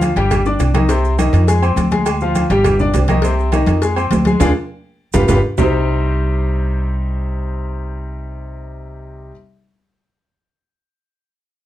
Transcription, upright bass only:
Already playing: D2
0.16 G1
0.60 C2
1.33 F2
1.76 D2
2.50 G1
2.94 C2
3.67 F2
4.11 D2
4.40 D2
5.14 G1
5.29 G1
5.58 C2

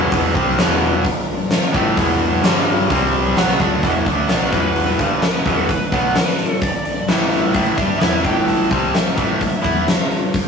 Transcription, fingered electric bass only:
Already playing: E1
0.12 E1
0.35 C2
0.59 E1
1.75 A1
1.98 E1
2.44 G1
2.90 C2
3.37 B1
3.60 D2
3.83 E1
4.07 D2
4.30 B1
4.53 E1
4.99 G1
5.23 muted fingered electric bass stroke
5.46 E1
5.69 muted fingered electric bass stroke
5.92 B1
7.08 A1
7.54 A1
7.78 G2
8.02 E2
8.25 A1
8.72 C2
8.95 muted fingered electric bass stroke
9.18 A1
9.41 muted fingered electric bass stroke
9.65 E2

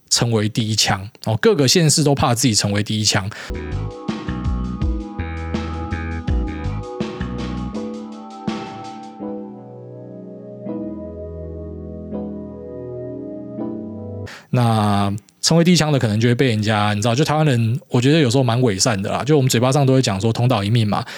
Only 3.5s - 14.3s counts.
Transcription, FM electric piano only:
Already playing: G#3 C#4 D#4 F#4 B4
4.80 G#3 B3 D#4 E4 B4
6.27 G#3 C#4 D#4 F#4 B4
7.73 A3 D4 E4 G4 B4
9.19 G#3 C#4 D#4 F#4 B4
10.66 G#3 B3 D#4 E4 B4
12.12 G#3 C#4 D#4 F#4 B4
13.58 A3 D4 E4 G4 B4

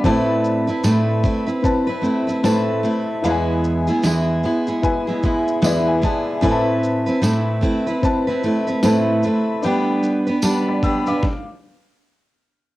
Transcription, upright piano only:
Already playing: D5 B5
0.03 C4 B4 A5
1.62 C4 B4 A5
2.43 C4 B4 A5
3.22 E4 B4 F5
3.31 G#5
4.82 E4 B4 G#5
5.63 E4 B4 D5 E5
5.88 G#5
6.04 A5
6.42 C4 B4 G#5
6.51 A5
8.02 C4 B4 A5
8.82 C4 B4 A5
9.61 D4 B4 G5
10.43 A5
10.68 D5 B5
10.83 G5 E6
11.07 F5 D6

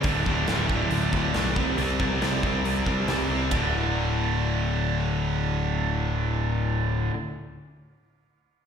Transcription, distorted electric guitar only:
0.03 D2 A2 D3
0.26 D2 A2 D3
0.48 D2 A2 D3
0.68 D2 A2 D3
0.91 D2 A2 D3
1.13 D2 A2 D3
1.35 D2 A2 D3
1.56 C3 G3 C4
1.77 C3 G3 C4
2.00 C3 G3 C4
2.20 C3 G3 C4
2.42 C3 G3 C4
2.64 C3 G3 C4
2.86 C3 G3 C4
3.08 C3 G3 C4
3.30 C3 G3 C4
3.50 D2 A2 D3

